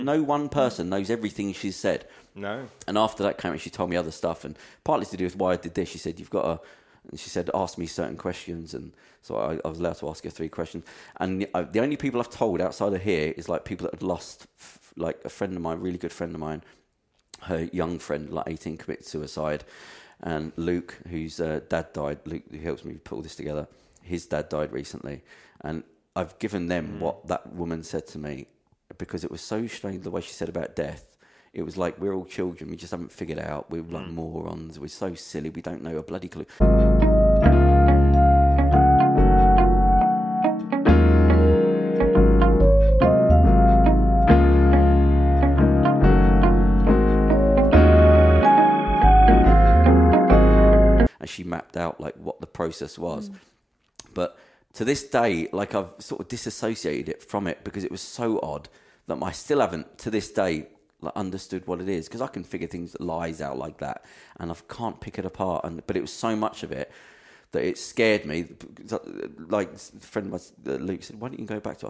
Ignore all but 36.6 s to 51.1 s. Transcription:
Already playing: grand piano C3 F#3, vibraphone D#5
36.60 analog synth bass G#1, grand piano G#3 A#3 F4
37.00 clean electric guitar D#4, vibraphone D#5
37.41 grand piano C#3 F3 G#3, vibraphone E5 F5
37.45 analog synth bass C#2, grand piano A#3 D#4, clean electric guitar A#3
37.52 grand piano F4
37.88 clean electric guitar C#4
38.14 vibraphone F5
38.59 clean electric guitar C#4
38.72 grand piano C#3 F3 G#3 A#3 G#4, vibraphone F#5, muted clean electric guitar stroke
39.00 clean electric guitar F4
39.15 analog synth bass F#1, grand piano D#3 F#3 A3 C#4 F#4
39.58 clean electric guitar F4
40.01 muted clean electric guitar stroke
40.44 clean electric guitar D#4
40.72 clean electric guitar C#4
40.85 analog synth bass D#2, grand piano D#3 F#3 G#3 C#4 F4, clean electric guitar A#3
41.30 clean electric guitar C#4, vibraphone A#4
42.00 analog synth bass G#1, clean electric guitar C#4
42.14 analog synth bass G#1, grand piano D#3 F#3 G#3 C#4 F4, muted clean electric guitar stroke
42.42 clean electric guitar F4
42.60 analog synth bass G#1, vibraphone C#5
42.87 vibraphone C5
43.00 analog synth bass D#2, grand piano C3 F#3 G#3 A#3 F4, clean electric guitar F4, vibraphone D#5
43.29 analog synth bass D#2, vibraphone F5
43.43 analog synth bass G#1, grand piano C3 F#3 G#3 A#3 F4
43.86 clean electric guitar D#4
44.27 analog synth bass C#2, grand piano C#3 F3 G#3 A#3 F4, clean electric guitar A#3
44.73 clean electric guitar C#4
45.43 clean electric guitar C#4
45.57 grand piano C#3 F3 G#3 A#3 D#4, muted clean electric guitar stroke
45.85 clean electric guitar F4
46.01 analog synth bass F#1, grand piano D#3 F#3 G#3 C#4 F#4
46.09 grand piano A3
46.43 clean electric guitar F4
46.86 analog synth bass G#1, grand piano D#3 G#3 A#3 C4 F#4, muted clean electric guitar stroke
47.30 clean electric guitar D#4, vibraphone C#5
47.58 clean electric guitar C4
47.72 analog synth bass D#2, tonewheel organ D#3 F#3 C#4 D#4 G#4, grand piano G#3 C#4 D#4 F4, horn section A#3 C#4 F#4, clean electric guitar D#4, vibraphone D#5
47.77 grand piano F#4
48.15 muted clean electric guitar stroke
48.43 clean electric guitar C#4, vibraphone G#5
48.58 clean electric guitar D#4
48.87 analog synth bass G#1
49.02 analog synth bass G#1, vibraphone F#5, muted clean electric guitar stroke
49.27 grand piano F3 G#3 C#4 D#4 F#4, clean electric guitar A#3
49.44 analog synth bass G#1, tonewheel organ G#3 C4, horn section A#3 C4 F4, vibraphone F5, muted clean electric guitar stroke
49.73 analog synth bass D#2
49.86 grand piano F#3 A#3 C4 F4 G#4, clean electric guitar C4
50.13 clean electric guitar D#4
50.29 analog synth bass G#1, grand piano F#3 A#3 C4 F4 G#4, tonewheel organ G#3, horn section C4 D#4 F#4, clean electric guitar C4, vibraphone D#5
50.73 muted clean electric guitar stroke
51.00 clean electric guitar A#3

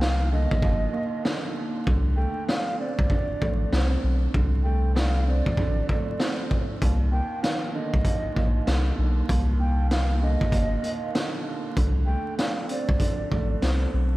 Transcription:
Already playing: sub bass C2, upright piano D#2 A#2 D3
0.01 upright piano D#3, flute F5, snare
0.32 upright piano D3, flute D#5
0.51 sub bass A#1, kick
0.62 sub bass G1, upright piano D#2, kick
0.93 upright piano A#2
1.25 upright piano D3, snare
1.87 sub bass C2, upright piano D3, kick
2.16 upright piano A3, flute G5
2.49 upright piano D4, flute F5, snare
2.79 upright piano C4, flute D5
2.99 sub bass C2, kick
3.10 upright piano D3, kick
3.29 sub bass A1
3.42 sub bass A1, upright piano A3, kick
3.72 sub bass C2, upright piano C4, snare
4.03 sub bass B1
4.34 sub bass C2, upright piano D3, kick
4.64 upright piano A3, flute G5
4.95 upright piano D4, flute F5, snare
5.27 upright piano C4, flute D5
5.46 sub bass A1, kick
5.57 sub bass A1, upright piano D3, kick
5.89 upright piano A3, kick
6.19 upright piano C4, snare
6.51 kick
6.81 sub bass C2, upright piano D#2, kick, closed hi-hat
7.12 upright piano A#2, flute G5
7.43 upright piano D#3, flute F5, snare, closed hi-hat
7.75 upright piano D3, flute D#5
7.94 sub bass C2, kick
8.05 upright piano D#2, kick, closed hi-hat
8.24 sub bass A#1
8.35 sub bass A#1, upright piano A#2, kick
8.67 sub bass C2, upright piano D3, snare, closed hi-hat
8.98 sub bass B1
9.29 sub bass C2, upright piano D#2, kick, closed hi-hat
9.60 upright piano A#2, flute G5
9.91 upright piano D#3, flute F5, snare, closed hi-hat
10.22 upright piano D3, flute D#5
10.41 sub bass A#1, kick
10.52 sub bass G1, upright piano D#2, kick, closed hi-hat
10.83 upright piano A#2, closed hi-hat
11.15 upright piano D3, snare, closed hi-hat
11.77 sub bass C2, upright piano D3, kick, closed hi-hat
12.06 upright piano A3, flute G5
12.38 upright piano D4, flute F5, snare, closed hi-hat
12.69 upright piano C4, flute D5, closed hi-hat
12.89 sub bass C2, kick
13.00 upright piano D3, kick, closed hi-hat
13.19 sub bass A1
13.31 sub bass A1, upright piano A3, kick
13.62 sub bass C2, upright piano C4, snare, closed hi-hat
13.93 sub bass B1

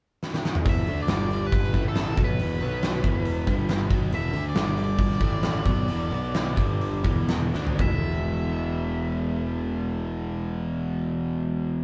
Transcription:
0.23 snare
0.34 snare
0.45 snare
0.55 mid tom
0.63 picked electric bass E1, overdriven electric guitar E2 B2 E3, kick, open hi-hat
0.69 lead electric guitar E5
0.86 picked electric bass D2, overdriven electric guitar D3 A3 D4, open hi-hat
1.02 lead electric guitar D5
1.07 picked electric bass G1, overdriven electric guitar G2 D3 G3, snare, open hi-hat
1.31 open hi-hat
1.47 lead electric guitar B4
1.52 kick, open hi-hat
1.64 snare
1.74 picked electric bass A1, overdriven electric guitar A2 E3 A3, kick, open hi-hat
1.89 lead electric guitar A4
1.95 snare, open hi-hat
2.15 picked electric bass B1, overdriven electric guitar B2 F#3 B3, kick, open hi-hat
2.24 lead electric guitar B4
2.39 picked electric bass E1, overdriven electric guitar E2 B2 E3, open hi-hat
2.61 picked electric bass B1, overdriven electric guitar B2 F#3 B3, open hi-hat
2.82 snare, open hi-hat
2.93 snare
3.04 picked electric bass E1, overdriven electric guitar E2 B2 E3, kick, open hi-hat
3.25 open hi-hat
3.47 picked electric bass G1, overdriven electric guitar G2 D3 G3, kick, open hi-hat
3.69 snare, open hi-hat
3.90 picked electric bass B1, overdriven electric guitar B2 F#3 B3, kick, open hi-hat
4.11 picked electric bass E1, overdriven electric guitar E2 B2 E3, lead electric guitar E5, open hi-hat
4.32 picked electric bass D2, overdriven electric guitar D3 A3 D4, open hi-hat
4.49 lead electric guitar D5
4.54 picked electric bass G1, overdriven electric guitar G2 D3 G3, snare, open hi-hat
4.66 snare
4.77 open hi-hat
4.83 lead electric guitar D5
4.99 kick, open hi-hat
5.11 snare
5.20 picked electric bass A1, overdriven electric guitar A2 E3 A3, kick, open hi-hat
5.43 snare, open hi-hat
5.65 picked electric bass B1, overdriven electric guitar B2 F#3 B3, kick, open hi-hat
5.88 picked electric bass E1, overdriven electric guitar E2 B2 E3, open hi-hat
6.11 picked electric bass B1, overdriven electric guitar B2 F#3 B3, open hi-hat
6.34 snare, open hi-hat
6.55 picked electric bass G1, overdriven electric guitar G2 D3 G3, kick, open hi-hat
6.81 open hi-hat
7.04 picked electric bass E1, overdriven electric guitar E2 B2 E3, kick, open hi-hat
7.28 snare, open hi-hat
7.54 picked electric bass D2, overdriven electric guitar D3 A3 D4, snare
7.67 floor tom
7.78 picked electric bass E1, distorted electric guitar E2 B2, overdriven electric guitar E3 G#3 B3 E4, lead electric guitar E5, kick, floor tom
7.83 distorted electric guitar E3

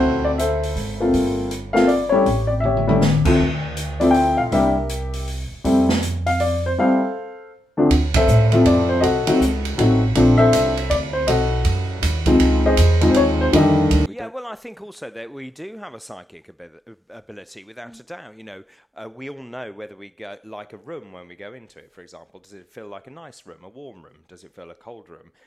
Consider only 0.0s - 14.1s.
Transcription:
Already playing: upright piano A3 C4 E4 F#4 A4 C5
0.01 upright bass D2
0.25 upright piano D5
0.38 upright piano A4 C5 E5, closed hi-hat
0.63 open hi-hat
0.76 upright bass G#1, open hi-hat
1.00 upright piano A3 A#3 C4 F4
1.14 upright bass G1, kick, open hi-hat
1.51 closed hi-hat
1.73 upright piano A3 A#3 C4 F4 F5, snare
1.88 upright piano D5, open hi-hat
2.09 upright piano G3 A3 C#4 E4 C#5
2.14 upright piano G4
2.26 upright bass A1, kick, open hi-hat
2.47 upright piano D5
2.60 upright piano E5, mid tom
2.65 upright piano G4 C#5
2.77 mid tom
2.87 upright piano G3 A3 C#4 E4, mid tom
3.01 snare
3.25 upright piano F3 A3 C4 E4, muted upright bass stroke, kick, crash
3.39 upright bass D2, kick
3.77 closed hi-hat
4.00 upright piano F3 A3 C4 E4 D5, open hi-hat
4.11 upright piano G5, open hi-hat
4.37 upright bass B1, upright piano F5
4.52 upright bass C2, upright piano G3 A#3 D4 E4 G4 A#4 E5, kick, open hi-hat
4.89 closed hi-hat
5.13 open hi-hat
5.27 open hi-hat
5.51 muted upright bass stroke
5.64 upright bass F2, upright piano G3 A3 C4 E4, kick, open hi-hat
5.89 snare
6.02 closed hi-hat
6.26 upright piano F5, open hi-hat
6.40 upright piano D5, open hi-hat
6.66 upright piano C5
6.78 upright piano G3 A3 C4 E4 A4 C5 F5
7.77 upright piano D2 F3 A3 C4 D4
7.90 upright bass D2, kick, ride
8.14 upright piano A4 C5 E5, kick, ride
8.28 upright bass A2, hi-hat pedal
8.52 upright piano F3 A3 C4 E4, ride
8.65 upright bass F2, upright piano D5, kick, ride
8.89 upright piano C5
9.01 upright bass C2, upright piano F#4 A4 D#5, kick, ride
9.27 upright piano F#3 A3 C4 D#4, muted upright bass stroke, ride
9.40 upright bass C#2, kick, hi-hat pedal
9.65 ride
9.78 upright bass A1, upright piano F#3 A3 C4 D#4, kick, ride
10.15 upright bass A#1, upright piano F3 A3 C4 D4, kick, ride
10.38 upright piano A4 C5 E5
10.53 upright bass C2, kick, hi-hat pedal, ride
10.77 ride
10.90 upright bass D2, upright piano D5, kick, ride
11.13 upright piano C5
11.27 upright bass B1, upright piano F#4 A4 D#5, kick, ride
11.65 upright bass F#2, kick, ride
12.02 upright bass D#2, kick, hi-hat pedal, ride
12.26 upright piano F3 G#3 C4 D#4, kick, ride
12.39 upright bass C#2, ride
12.66 upright piano G#4 C5 D#5
12.77 upright bass E2, kick, hi-hat pedal, ride
13.01 upright piano F3 G#3 C4 D#4, ride
13.11 upright piano C5, ride
13.15 upright bass D#2, upright piano C#5, kick
13.41 upright piano C5
13.53 upright bass F2, upright piano D3 D#3 G3 A3 G4 D#5, kick, ride
13.58 upright piano A4
13.91 upright bass D2, kick, ride

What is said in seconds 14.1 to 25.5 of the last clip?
We yeah, well, I think also that we do have a psychic abi- ability, without a doubt. You know, uh, we all know whether we go, like a room when we go into it. For example, does it feel like a nice room, a warm room? Does it feel a cold room?